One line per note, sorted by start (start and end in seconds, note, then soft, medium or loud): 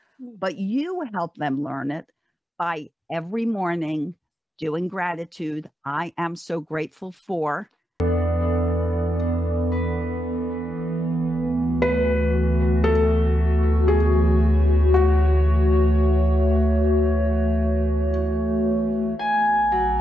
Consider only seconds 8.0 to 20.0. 8.00 10.73 E2 medium
8.00 19.20 E3 medium
8.00 19.30 E3 medium
8.00 8.89 F#3 soft
8.00 14.11 B3 medium
8.00 19.31 B3 medium
8.00 10.80 D4 medium
8.00 9.16 A4 medium
8.00 10.78 A4 medium
8.00 10.78 D5 medium
9.72 12.90 B4 soft
10.78 19.15 D2 medium
11.25 19.20 A3 medium
11.38 20.00 F#4 medium
11.82 12.91 B4 medium
12.84 13.95 A4 medium
13.65 20.00 C#5 medium
13.88 14.92 G#4 medium
14.94 18.08 F#4 medium
19.19 20.00 A1 medium
19.19 20.00 C#3 medium
19.19 20.00 G#5 medium
19.53 20.00 A3 medium
19.72 20.00 F#3 soft